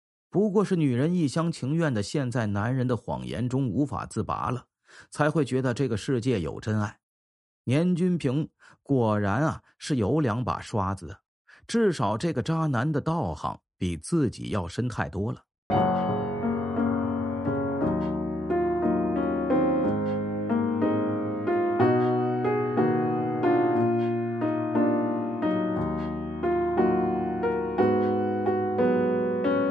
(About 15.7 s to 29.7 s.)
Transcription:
<<
  \new Staff \with { instrumentName = "Upright piano" } { \time 6/8 \key fis \major \tempo 4. = 60 fis''4. ais4 cis'8 | \key ees \minor ees'4 f'8 ees'8 des'8 c'8~ | c'4 bes8 ees'4 f'8 | fis'4 aes'8 fis'4 f'8~ |
f'4 ees'8 d'4 ees'8~ | ees'4 f'8 ges'4 bes'8 | ges'4 ges'8 ces'4 des'8 | }
  \new Staff \with { instrumentName = "Upright piano" } { \clef bass \time 6/8 \key fis \major << { cis''2~ cis''8 r8 | \key ees \minor ges4. r4 ees8~ | ees4 r2 | dis'4. r4 d'8~ |
d'4 r4. ges8~ | ges4 r2 | ces'4. r4. | } \\ { <fis,, fis,>8 cis8 ais8 cis'4 cis8 | ees,4. <ges bes>4. | aes,4. <aes c'>4. | b,4. <dis ais b>4. |
bes,4. <bes f' d''>4. | ees,4. <ges bes ees'>4. | aes,4. <ges aes>4. | } >> }
>>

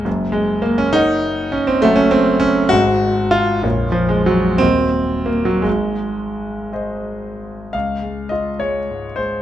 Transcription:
\new Staff \with { instrumentName = "Grand piano" } { \time 6/8 \key des \major \tempo 4. = 66 << { <ges,, ges,>4. <bes' des'' ges''>4. | <ges,, ges, a' des'' ges''>4. <aes,, aes, aes' c'' ees''>4. | <bes,,, bes,, f' bes' des''>4. <ees,, ees, ges' bes' ees''>4. | <aes,, aes,>4. <aes' c'' ees''>4. |
des,8 aes8 f'8 aes8 aes,8 aes8 | } \\ { r8 aes8 bes16 des'16 ees'4 des'16 c'16 | a16 des'16 c'8 des'8 ges'4 f'8 | r8 f16 aes16 ges8 c'4 bes16 ges16 | aes4. r4. |
f''4 ees''8 des''4 c''8 | } >> }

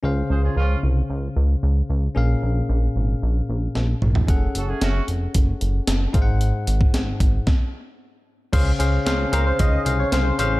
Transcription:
<<
  \new Staff \with { instrumentName = "Analog synth lead" } { \time 4/4 \key des \major \tempo 4 = 113 r1 | r1 | r1 | r1 |
r4. bes'16 c''16 ees''8. des''16 c''8. r16 | }
  \new Staff \with { instrumentName = "Tine electric piano" } { \time 4/4 \key des \major <des' aes' c'' f''>1 | <des' aes' bes' f''>1 | <des' aes' a' ges''>2.~ <des' aes' a' ges''>8 <ees' aes' c'' f'' ges''>8~ | <ees' aes' c'' f'' ges''>2 r2 |
<des' aes' c'' f''>8 <des' aes' c'' f''>8 <des' aes' c'' f''>8 <des' aes' c'' f''>8 <des' aes' c'' f''>8 <des' aes' c'' f''>8 <des' aes' c'' f''>8 <des' aes' c'' f''>8 | }
  \new Staff \with { instrumentName = "Tine electric piano" } { \clef bass \time 4/4 \key des \major des4. r2 r8 | bes,4. r2 r8 | r2. r8 aes,8~ | aes,4 r2. |
des4. r2 r8 | }
  \new Staff \with { instrumentName = "Horn section" } { \time 4/4 \key des \major r8 <f' aes' c''>16 <des' f' aes'>16 <f des' f'>8 r2 r8 | r1 | r8 <des' ges' a'>16 <a des' aes'>16 <a des' ges'>8 r2 r8 | r1 |
r1 | }
  \new Staff \with { instrumentName = "Analog synth bass" } { \clef bass \time 4/4 \key des \major des,8 des,8 des,8 c,8 des,8 des,8 des,8 des,8 | bes,,8 bes,,8 bes,,8 aes,,8 bes,,8 bes,,8 bes,,8 bes,,8 | ges,,8 ges,,8 ges,,8 f,,8 ges,,8 ges,,8 ges,,8 aes,,8~ | aes,,8 aes,,8 aes,,8 aes,,8 r2 |
des,8 des,8 des,8 des,8 des,8 c,8 c,8 a,,8 | }
  \new DrumStaff \with { instrumentName = "Drums" } \drummode { \time 4/4 r4 r4 r4 r4 | r4 r4 r4 sn8 toml16 tomfh16 | <hh bd>8 hh8 <hh sn>8 hh8 <hh bd>8 hh8 <hh sn>8 <hh bd>8 | hh8 hh16 bd16 <hh sn>8 <hh bd>8 <bd sn>4 r4 |
<cymc hh bd>8 hh8 <hh sn>8 hh8 <hh bd>8 hh8 <hh sn>8 hh8 | }
>>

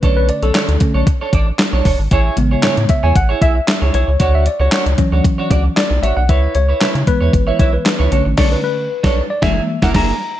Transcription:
<<
  \new Staff \with { instrumentName = "Tine electric piano" } { \time 4/4 \key b \dorian \tempo 4 = 115 b'16 b'16 d''16 a'4 r2 r16 | r4 cis''8 e''16 gis''16 fis''8 e''4 cis''8~ | cis''16 e''16 d''16 cis''4 r4 r16 d''8 e''16 fis''16 | e''8 cis''4 b'8. e''16 cis''16 b'4 r16 |
d''16 b'16 b'4~ b'16 d''16 e''8. fis''16 ais''4 | }
  \new Staff \with { instrumentName = "Tine electric piano" } { \clef bass \time 4/4 \key b \dorian <d a cis'>4. <d a cis'>8 r2 | r8 <cis gis b>4. r2 | r4. <e fis cis'>4. r4 | r4. <e gis b>2 <d a cis'>8~ |
<d a cis'>4 r4 <e gis ais>8 r4. | }
  \new Staff \with { instrumentName = "Clean electric guitar" } { \time 4/4 \key b \dorian <d' a' cis''>8 r16 <d' a' cis''>16 <d' a' cis''>16 r8 <d' a' cis''>16 r16 <d' a' cis''>16 <d' a' d''>16 r8 <d' a' cis''>16 <d' a' cis''>16 r16 | <e' gis' cis''>8 r16 <e' gis' cis''>16 <e' gis' cis''>16 r8 <e' gis' cis''>16 r16 <e' gis' cis''>16 <e' gis' e''>16 r8 <e' gis' cis''>16 <e' gis' cis''>16 r16 | <d' fis' cis''>8 r16 <d' fis' cis''>16 <d' fis' cis''>16 r8 <d' fis' cis''>16 r16 <d' fis' cis''>16 <d' fis' d''>16 r8. <d' fis' cis''>16 r16 | <e' b' cis''>8 r16 <e' b' cis''>16 <e' b' cis''>16 r8 <e' b' cis''>16 r16 <e' b' cis''>16 <e' b' e''>16 r8 <e' b' cis''>16 <d' a' cis''>16 r16 |
<d' a' cis''>8 r8. <d' a' cis''>8 r16 <ais e' gis'>8 r16 <ais e' ais'>16 <ais e' gis'>8 r8 | }
  \new Staff \with { instrumentName = "Analog synth bass" } { \clef bass \time 4/4 \key b \dorian b,,8. b,,16 r16 d,16 r16 b,,16 r8 a,,8 r16 b,,16 fis,,16 gis,,16 | a,,8 a,,8 a,16 a,16 r16 e,16 a,,8 b,,8 r16 cis,16 b,,16 cis,16 | d,8. cis,16 r16 cis,16 r16 d,16 r8 cis,8 r16 b,,16 a,,16 b,,16 | cis,8 cis,8 cis16 cis16 r16 e,16 gis,,8 b,,8 r16 cis,16 b,,16 a,,16 |
b,,8 r8. b,,8 r16 fis,,8 r16 fis,,16 fis,,8 r8 | }
  \new DrumStaff \with { instrumentName = "Drums" } \drummode { \time 4/4 <hh bd>8 hh16 hh16 <hc hh sn>16 hh16 <hh bd>8 <hh bd>8 <hh bd>8 <hc hh sn>8 <hho bd>8 | <hh bd>8 hh8 <hc hh sn>16 hh16 <hh bd>8 <hh bd>8 <hh bd>8 <hc hh sn>8 hh8 | <hh bd>8 hh8 <hc hh sn>16 hh16 <hh bd>8 <hh bd>8 <hh bd>8 <hc hh sn>8 hh8 | <hh bd>8 hh8 <hc hh sn>16 hh16 <hh bd>8 <hh bd>8 <hh bd>8 <hc hh sn>8 hh8 |
<cymc bd sn>4 r16 <bd sn>8. <bd sn>8. <bd sn>16 <cymc bd sn>4 | }
>>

